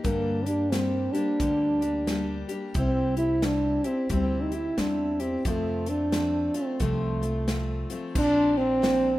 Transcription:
0.04 0.46 G2 medium
0.04 1.07 G2 medium
0.04 0.46 D3 medium
0.04 0.46 G3 medium
0.04 0.47 A#3 medium
0.04 0.46 D4 medium
0.04 0.44 G4 medium
0.04 kick loud
0.04 closed hi-hat medium
0.45 0.71 G3 soft
0.45 0.72 A#3 soft
0.45 0.74 D4 medium
0.45 0.73 D4 soft
0.45 0.72 G4 soft
0.45 closed hi-hat medium
0.72 1.14 G3 medium
0.72 1.14 A#3 medium
0.72 1.14 C4 medium
0.72 1.13 D4 medium
0.72 1.12 G4 medium
0.72 snare loud
0.72 closed hi-hat medium
1.12 1.40 A#3 soft
1.12 2.48 D4 loud
1.12 1.40 D4 medium
1.12 1.39 G4 medium
1.12 closed hi-hat medium
1.17 1.40 G3 soft
1.40 2.42 D2 medium
1.40 1.82 G2 medium
1.40 1.82 D3 medium
1.40 1.82 G3 medium
1.40 1.82 A#3 medium
1.40 1.81 D4 medium
1.40 1.80 G4 medium
1.40 kick loud
1.40 closed hi-hat medium
1.81 2.06 G3 soft
1.81 2.07 A#3 medium
1.81 2.08 D4 medium
1.81 2.07 G4 medium
1.81 closed hi-hat medium
2.07 2.49 G3 medium
2.07 2.50 A#3 medium
2.07 2.49 D4 medium
2.07 2.47 G4 medium
2.07 snare loud
2.07 closed hi-hat medium
2.48 2.74 G3 soft
2.48 2.75 A#3 medium
2.48 2.75 D4 soft
2.48 2.75 G4 medium
2.48 closed hi-hat medium
2.74 3.77 C2 medium
2.74 3.16 C3 medium
2.74 3.17 G3 medium
2.74 3.14 C4 loud
2.74 3.17 C4 medium
2.74 3.17 E4 medium
2.74 3.15 G4 medium
2.74 kick loud
2.74 closed hi-hat medium
3.16 3.42 C4 soft
3.16 3.46 E4 loud
3.16 3.43 E4 medium
3.16 3.42 G4 medium
3.16 closed hi-hat medium
3.42 3.84 G3 medium
3.42 3.85 C4 medium
3.42 3.88 D4 medium
3.42 3.84 E4 medium
3.42 3.83 G4 medium
3.42 snare loud
3.42 closed hi-hat medium
3.84 4.11 C4 medium
3.84 4.10 C4 soft
3.84 4.10 E4 soft
3.84 4.10 G4 medium
3.84 closed hi-hat medium
4.09 4.67 D2 medium
4.09 4.52 C3 medium
4.09 4.52 G3 medium
4.09 4.52 C4 medium
4.09 4.44 C4 medium
4.09 4.52 E4 medium
4.09 4.50 G4 medium
4.09 kick loud
4.09 closed hi-hat medium
4.43 4.55 D#4 medium
4.52 4.78 C4 soft
4.52 4.78 E4 soft
4.52 4.80 E4 medium
4.52 4.78 G4 medium
4.52 closed hi-hat medium
4.77 5.35 E2 medium
4.77 5.20 G3 medium
4.77 5.20 C4 medium
4.77 5.22 D4 medium
4.77 5.20 E4 medium
4.77 5.18 G4 medium
4.77 snare loud
4.77 closed hi-hat medium
5.20 5.46 C4 medium
5.20 5.46 C4 soft
5.20 5.46 E4 soft
5.20 5.45 G4 medium
5.20 closed hi-hat medium
5.45 6.48 F2 medium
5.45 5.87 F2 medium
5.45 5.88 C3 medium
5.45 5.88 F3 medium
5.45 5.91 A3 medium
5.45 5.88 A3 medium
5.45 5.87 C4 medium
5.45 5.86 F4 medium
5.45 kick loud
5.45 closed hi-hat medium
5.86 6.13 A3 soft
5.86 6.14 C4 soft
5.86 6.57 D4 medium
5.86 6.13 F4 medium
5.86 closed hi-hat medium
5.91 6.11 F3 soft
6.12 6.55 F3 medium
6.12 6.55 A3 medium
6.12 6.55 C4 medium
6.12 6.53 F4 medium
6.12 snare loud
6.12 closed hi-hat medium
6.54 6.80 F3 soft
6.54 6.81 A3 soft
6.54 6.83 C4 medium
6.54 6.81 C4 soft
6.54 6.81 F4 medium
6.54 closed hi-hat medium
6.80 7.83 C2 medium
6.80 7.22 F2 medium
6.80 7.23 C3 medium
6.80 7.23 F3 medium
6.80 7.90 A3 medium
6.80 7.22 A3 medium
6.80 7.22 C4 medium
6.80 7.20 F4 medium
6.80 kick loud
6.80 closed hi-hat medium
7.22 7.46 F3 soft
7.22 7.47 A3 soft
7.22 7.49 C4 medium
7.22 7.48 F4 soft
7.22 closed hi-hat medium
7.47 7.90 F3 medium
7.47 7.90 A3 medium
7.47 7.90 C4 medium
7.47 7.89 F4 medium
7.47 snare loud
7.47 closed hi-hat medium
7.90 8.15 F3 soft
7.90 8.16 A3 soft
7.90 8.15 C4 medium
7.90 8.16 F4 medium
7.90 closed hi-hat medium
8.15 9.18 A#1 medium
8.15 8.57 A#2 medium
8.15 8.58 F3 medium
8.15 8.58 C4 medium
8.15 8.59 D4 loud
8.15 8.58 D4 medium
8.15 8.56 F4 medium
8.15 kick loud
8.15 crash loud
8.57 9.18 C4 loud
8.57 8.82 C4 soft
8.57 8.83 D4 soft
8.57 8.83 F4 medium
8.82 9.18 A#2 medium
8.82 9.18 F3 medium
8.82 9.18 C4 medium
8.82 9.18 D4 medium
8.82 9.18 F4 medium
8.82 snare loud
8.82 open hi-hat medium

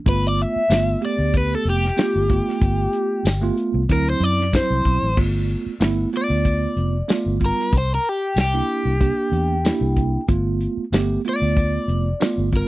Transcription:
0.06 0.43 G1 loud
0.06 0.61 A3 medium
0.06 0.61 B3 medium
0.06 0.62 F4 medium
0.06 0.27 B4 loud
0.06 kick loud
0.06 closed hi-hat medium
0.27 0.42 D5 medium
0.38 1.02 E5 loud
0.38 closed hi-hat medium
0.56 muted fingered electric bass stroke soft
0.70 0.94 G1 loud
0.70 0.97 A3 medium
0.70 0.98 B3 medium
0.70 0.98 F4 loud
0.70 snare loud
0.70 closed hi-hat medium
0.70 tambourine loud
1.01 1.84 A3 medium
1.01 1.84 B3 medium
1.01 1.84 G4 medium
1.01 1.35 D5 medium
1.01 closed hi-hat medium
1.19 1.54 D2 medium
1.34 1.53 B4 loud
1.34 kick medium
1.34 closed hi-hat medium
1.55 1.67 A4 loud
1.65 1.90 F1 loud
1.65 closed hi-hat medium
1.70 3.55 G4 loud
1.85 snare soft
1.97 2.25 A3 medium
1.97 2.25 B3 medium
1.97 2.25 F4 medium
1.97 snare loud
1.97 closed hi-hat medium
1.97 tambourine loud
2.16 2.40 G1 medium
2.28 3.24 A3 medium
2.28 3.24 B3 medium
2.28 3.24 F4 medium
2.28 kick medium
2.28 closed hi-hat medium
2.49 snare soft
2.61 2.86 G1 loud
2.61 kick loud
2.61 closed hi-hat medium
2.93 closed hi-hat medium
3.25 3.49 G1 loud
3.25 snare loud
3.25 closed hi-hat medium
3.25 tambourine loud
3.42 3.82 A3 loud
3.42 3.82 B3 medium
3.42 3.83 F4 loud
3.57 closed hi-hat medium
3.74 3.85 C2 loud
3.89 4.13 D2 loud
3.89 4.44 F#3 medium
3.89 4.44 C4 medium
3.89 4.45 E4 medium
3.89 4.08 A#4 loud
3.89 kick medium
3.89 closed hi-hat medium
4.10 4.24 C5 medium
4.20 4.58 F#2 loud
4.20 4.53 D5 loud
4.20 closed hi-hat medium
4.41 snare soft
4.53 5.08 F#3 medium
4.53 5.08 C4 medium
4.53 5.08 E4 loud
4.53 5.17 C5 loud
4.53 kick medium
4.53 snare loud
4.53 closed hi-hat medium
4.53 tambourine loud
4.70 4.84 C2 medium
4.85 5.01 B1 loud
4.85 kick medium
4.85 closed hi-hat medium
5.03 5.16 A1 medium
5.17 5.54 G1 loud
5.17 5.72 A3 medium
5.17 5.72 B3 medium
5.17 5.73 F4 medium
5.17 kick loud
5.17 crash medium
5.49 closed hi-hat medium
5.66 muted fingered electric bass stroke soft
5.80 6.05 G1 medium
5.80 6.08 A3 medium
5.80 6.08 B3 medium
5.80 6.09 E4 loud
5.80 snare loud
5.80 closed hi-hat medium
5.80 tambourine loud
6.13 6.95 A3 medium
6.13 6.96 B3 medium
6.13 6.96 F4 medium
6.13 closed hi-hat medium
6.17 7.39 D5 medium
6.30 6.65 D2 medium
6.45 kick medium
6.45 closed hi-hat medium
6.77 7.01 F1 medium
6.77 closed hi-hat medium
7.08 7.36 A3 medium
7.08 7.36 B3 medium
7.08 7.37 F4 medium
7.08 snare loud
7.08 closed hi-hat medium
7.08 tambourine loud
7.26 7.50 G1 medium
7.40 7.72 G3 medium
7.40 7.73 B3 medium
7.40 7.73 F4 medium
7.40 kick medium
7.40 closed hi-hat medium
7.46 7.74 A#4 medium
7.60 snare soft
7.73 7.97 C2 loud
7.73 kick medium
7.73 closed hi-hat medium
7.78 7.92 C5 medium
7.95 8.09 A#4 medium
8.05 closed hi-hat medium
8.09 8.38 G4 medium
8.36 8.60 C2 medium
8.36 snare loud
8.36 closed hi-hat medium
8.36 tambourine loud
8.41 10.26 G4 medium
8.54 8.94 A#3 medium
8.54 8.94 D4 medium
8.54 8.94 E4 medium
8.69 closed hi-hat medium
8.85 9.10 C2 medium
9.00 9.55 A#3 medium
9.00 9.56 D4 medium
9.00 9.56 G4 medium
9.00 kick medium
9.00 closed hi-hat medium
9.32 9.69 E2 medium
9.32 closed hi-hat medium
9.65 10.20 A#3 medium
9.65 10.20 D4 medium
9.65 10.20 E4 loud
9.65 snare loud
9.65 closed hi-hat medium
9.65 tambourine loud
9.81 10.16 C2 loud
9.97 kick medium
9.97 closed hi-hat medium
10.28 10.66 G1 loud
10.28 10.83 A3 medium
10.28 10.84 B3 medium
10.28 10.84 F4 medium
10.28 kick loud
10.28 closed hi-hat medium
10.61 closed hi-hat medium
10.77 muted fingered electric bass stroke soft
10.92 11.16 G1 medium
10.92 11.20 A3 loud
10.92 11.20 B3 medium
10.92 11.21 G4 loud
10.92 snare loud
10.92 closed hi-hat medium
10.92 tambourine loud
11.25 12.07 A3 medium
11.25 12.07 B3 medium
11.25 12.08 F4 medium
11.25 closed hi-hat medium
11.29 12.51 D5 medium
11.42 11.77 D2 medium
11.57 kick medium
11.57 closed hi-hat medium
11.88 12.12 F1 loud
11.88 closed hi-hat medium
12.20 12.48 A3 medium
12.20 12.48 B3 medium
12.20 12.48 F4 loud
12.20 snare loud
12.20 closed hi-hat medium
12.20 tambourine loud
12.38 12.62 G1 medium
12.52 12.68 G3 medium
12.52 12.68 B3 medium
12.52 12.68 F4 medium
12.52 kick medium
12.52 closed hi-hat medium
12.57 12.68 A#4 medium

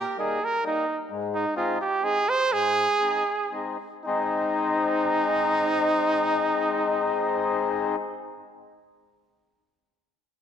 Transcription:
0.00 0.16 G4 medium
0.17 0.39 G3 medium
0.17 0.39 A#3 medium
0.17 0.40 D#4 loud
0.17 0.46 G#4 loud
0.45 0.65 A#4 loud
0.63 0.85 G3 medium
0.63 0.85 A#3 medium
0.63 0.85 D#4 medium
0.63 0.98 D#4 medium
1.11 1.45 G#2 loud
1.35 1.55 D#4 medium
1.56 1.78 G#3 medium
1.56 1.78 C4 medium
1.56 1.79 D#4 loud
1.56 1.79 F4 medium
1.81 2.06 G4 loud
2.02 2.24 G#3 medium
2.02 2.25 C4 medium
2.02 2.25 D#4 medium
2.02 2.31 G#4 loud
2.29 2.54 C5 loud
2.51 2.87 G#2 medium
2.51 3.52 G#4 loud
3.00 3.23 G#3 medium
3.00 3.23 C4 medium
3.00 3.24 D#4 medium
3.52 3.76 G#3 medium
3.52 3.77 C4 medium
3.52 3.77 D#4 medium
4.05 7.96 G#3 loud
4.05 7.95 C4 medium
4.05 7.95 D#4 loud
4.05 7.96 D#4 loud

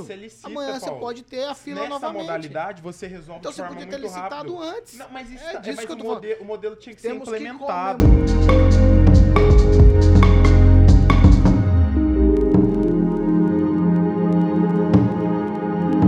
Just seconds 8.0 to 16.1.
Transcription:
8.00 11.52 F1 medium
8.00 11.49 G#3 medium
8.00 11.49 C4 medium
8.00 8.38 D#4 medium
8.00 11.49 D#4 medium
8.00 8.82 A#4 medium
8.05 kick loud
8.27 shaker medium
8.41 shaker soft
8.48 9.69 C5 medium
8.48 cross-stick loud
8.71 shaker medium
9.07 low bongo medium
9.14 kick medium
9.14 shaker medium
9.36 10.56 G#4 medium
9.36 cross-stick loud
9.50 kick loud
9.50 shaker soft
9.58 shaker medium
9.72 shaker soft
9.80 kick loud
10.02 shaker medium
10.15 low bongo soft
10.15 shaker soft
10.23 cross-stick loud
10.45 cross-stick medium
10.45 shaker medium
10.88 kick medium
10.88 low bongo soft
10.88 shaker medium
11.10 11.71 C4 medium
11.10 cross-stick loud
11.24 kick loud
11.24 low bongo medium
11.24 shaker soft
11.31 shaker medium
11.45 low bongo medium
11.45 shaker soft
11.53 16.07 F3 medium
11.53 16.07 G#3 medium
11.53 16.07 D#4 medium
11.53 16.07 G#4 medium
11.53 sub drop medium
11.97 13.17 D#4 medium
12.16 13.28 G4 soft
12.29 13.43 G#4 soft
12.54 low bongo soft
12.84 14.04 F4 soft
13.27 14.47 D#4 soft
14.94 low bongo medium
15.88 16.07 C4 soft
15.88 16.07 D#4 medium
16.02 low bongo soft

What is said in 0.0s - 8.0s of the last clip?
você licita, Amanhã você Paulo. pode ter a fila Nessa novamente. modalidade, você resolve Então de você podia ter licitado rápido. antes. Não, mas isso É tá- disso mas que eu o, falando. modelo, o modelo tinha que Temos ser que implementado.